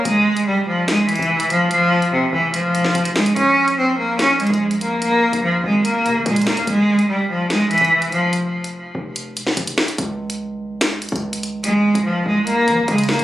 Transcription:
<<
  \new Staff \with { instrumentName = "Cello" } { \clef bass \time 4/4 \key f \minor \tempo 4 = 145 aes4 g8 f8 aes8 e4 f8 | f4 c8 e8 f4. aes8 | des'4 c'8 bes8 des'8 aes4 bes8 | bes4 f8 aes8 bes4 aes8 bes8 |
aes4 g8 f8 aes8 e4 f8 | r1 | r1 | aes4 f8 aes8 bes4 aes8 bes8 | }
  \new Staff \with { instrumentName = "808-style bass" } { \clef bass \time 4/4 \key f \minor f,,2~ f,,8. f,,4~ f,,16~ | f,,4. f,,4 e,,16 f,,16 f,,8 r8 | bes,,2~ bes,,8. bes,,4~ bes,,16~ | bes,,8. bes,,8. aes,,4 des16 aes,,16 bes,8. des,16 |
f,,2~ f,,8. f,,4~ f,,16~ | f,,4. f,,4 e,,16 f,,16 f,,8 r8 | des,2~ des,8. des,4~ des,16~ | des,8. des,8. c,4 f16 c,16 des8. f,16 | }
  \new DrumStaff \with { instrumentName = "Drums" } \drummode { \time 4/4 hh8. hh16 r4 \tuplet 3/2 { <hh sn>16 r16 r16 hh16 hh16 hh16 } r16 hh16 hh8 | hh8. hh16 r4 hh8 hh16 sn16 hh16 hh16 <hho sn>16 hh16 | hh8. hh16 r4 \tuplet 3/2 { <hh sn>16 r16 r16 hh16 hh16 hh16 } r16 hh16 hh8 | hh8. hh16 r4 hh8 hh8 hh16 hh32 hh32 <hh hho sn>32 hh32 hh16 |
hh8. hh16 r4 \tuplet 3/2 { <hh sn>16 r16 r16 hh16 hh16 hh16 } r16 hh16 hh8 | hh8. hh16 r4 hh8 hh16 sn16 hh16 hh16 <hho sn>16 hh16 | hh8. hh16 r4 \tuplet 3/2 { <hh sn>16 r16 r16 hh16 hh16 hh16 } r16 hh16 hh8 | hh8. hh16 r4 hh8 hh8 hh16 hh32 hh32 <hh hho sn>32 hh32 hh16 | }
>>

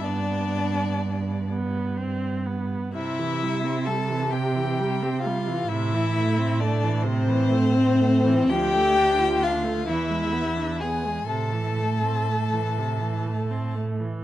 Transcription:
<<
  \new Staff \with { instrumentName = "Violin" } { \time 6/8 \key a \minor \tempo 4. = 42 d''4. r4. | e''4 a''8 g''4 f''8 | e''4 d''8 c''4. | g''4 f''8 e''4 gis''8 |
a''2~ a''8 r8 | }
  \new Staff \with { instrumentName = "Violin" } { \time 6/8 \key a \minor d'4. r4. | e'4 a'8 g'4 f'8 | e'4 d'8 c'4. | g'4 f'8 e'4 gis'8 |
a'2~ a'8 r8 | }
  \new Staff \with { instrumentName = "Viola" } { \clef bass \time 6/8 \key a \minor b4. b8 c'8 b8 | c16 e16 g16 c'16 g16 e16 c16 e16 g16 c'16 g16 e16 | c16 e16 a16 c'16 a16 e16 c16 e16 a16 c'16 a16 e16 | f16 a16 d'16 f'16 d'16 a16 e16 gis16 b16 d'16 b16 gis16 |
c16 e16 a16 c'16 a16 e16 c16 e16 a16 c'16 a16 e16 | }
  \new Staff \with { instrumentName = "Cello" } { \clef bass \time 6/8 \key a \minor g,2. | c2. | a,2. | d,4. e,4. |
a,2. | }
>>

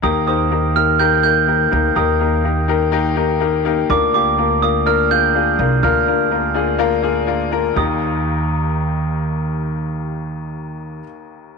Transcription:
<<
  \new Staff \with { instrumentName = "Glockenspiel" } { \time 4/4 \key ees \major \tempo 4 = 124 ees'''8 ees'''4 f'''8 g'''8 g'''4. | ees'''2.~ ees'''8 r8 | d'''8 d'''4 ees'''8 f'''8 g'''4. | f'''2.~ f'''8 r8 |
ees'''1~ | ees'''1 | }
  \new Staff \with { instrumentName = "Upright piano" } { \time 4/4 \key ees \major <bes ees' g' bes'>8 <bes ees' g' c''>8 <bes ees' g' bes'>8 <bes ees' g' bes'>8 <bes ees' g' bes'>8 <bes ees' g' bes'>8 <bes ees' g' bes'>8 <bes ees' g' bes'>8 | <bes ees' g' bes'>8 <bes ees' g' bes'>8 <bes ees' g' bes'>8 <bes ees' g' bes'>8 <bes ees' g' bes'>8 <bes ees' g' bes'>8 <bes ees' g' bes'>8 <bes ees' g' bes'>8 | <bes d' f' bes'>8 <bes d' f' g'>8 <bes d' f' bes'>8 <bes d' f' bes'>8 <bes d' f' bes'>8 <bes d' f' aes'>8 <bes d' f' aes'>8 <bes d' f' bes'>8 | <bes d' f' bes'>8 <bes d' f' bes'>8 <bes d' f' bes'>8 <bes d' f' aes'>8 <bes d' f' bes'>8 <bes d' f' aes'>8 <bes d' f' bes'>8 <bes d' f' bes'>8 |
<bes ees' g' bes'>1~ | <bes ees' g' bes'>1 | }
  \new Staff \with { instrumentName = "Upright piano" } { \clef bass \time 4/4 \key ees \major ees4. r2 r8 | ees4. r2 r8 | d4. r2 r8 | d4. r2 r8 |
ees,1~ | ees,1 | }
  \new Staff \with { instrumentName = "Upright bass" } { \clef bass \time 4/4 \key ees \major ees,2.~ ees,8 d,8 | ees,1 | d,2.~ d,8 c,8 | d,1 |
ees,1~ | ees,1 | }
>>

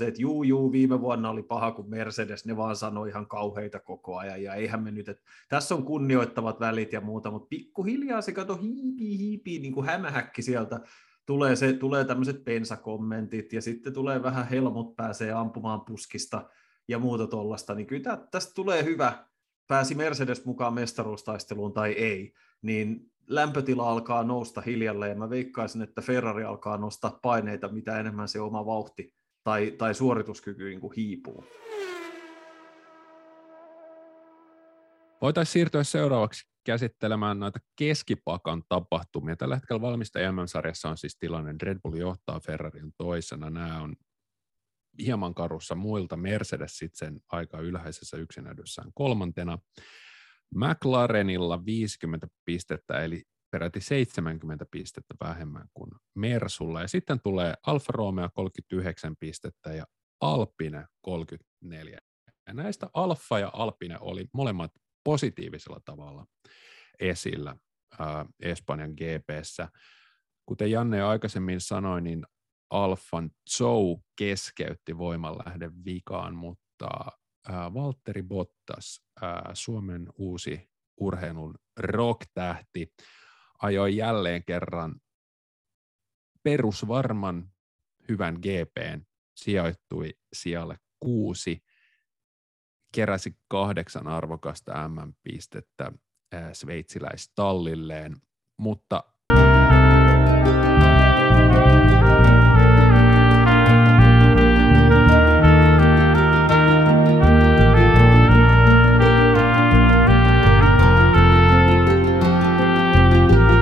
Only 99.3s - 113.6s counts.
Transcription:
<<
  \new Staff \with { instrumentName = "Trumpet" } { \time 4/4 \key bes \major \tempo 4 = 84 bes'8 a'8 r8 g'4. g'8. bes'16~ | bes'8 a'8 g'8. f'8. g'8 g'8. bes'16~ | bes'8 a'8 g'8 bes'8 bes'8 r8 g'8. a'16~ | a'8 bes'4 g'8 f'4 g'8. bes'16~ |
bes'8 a'4 r8 g'4. bes'8 | }
  \new Staff \with { instrumentName = "Nylon-string guitar" } { \time 4/4 \key bes \major c16 ees'16 c'16 ees'16 c'16 ees'16 g'16 ees'16 c16 ees'16 c'16 ees'16 c'16 ees'16 g'16 ees'16 | bes,16 d'16 bes16 d'16 bes16 d'16 bes'16 d'16 bes,16 d'16 bes16 d'16 bes16 d'16 bes'16 d'16 | ees16 f'16 bes16 f'16 bes16 f'16 g'16 f'16 ees16 f'16 bes16 f'16 bes16 f'16 g'16 f'16 | bes,16 d'16 bes16 d'16 bes16 d'16 bes'16 d'16 bes,16 d'16 bes16 d'16 bes16 d'16 bes'16 d'16 |
f16 f'16 c'16 f'16 c'16 f'16 g'16 f'16 f16 f'16 c'16 f'16 c'16 f'16 g'16 f'16 | }
  \new Staff \with { instrumentName = "Fingered electric bass" } { \clef bass \time 4/4 \key bes \major c,8 c,4. d,16 c,16 r16 bes,,8 c,16 a,,8 | bes,,8 bes,,4.~ bes,,16 r16 bes,,8 bes,,8 d,8 | ees,8 ees,2 f,8 ees,8 a,,8 | bes,,8 bes,,4.~ bes,,16 r16 bes,,8 bes,,8 g,,8 |
f,,8 f,,2 g,,8 f,,8 a,,8 | }
>>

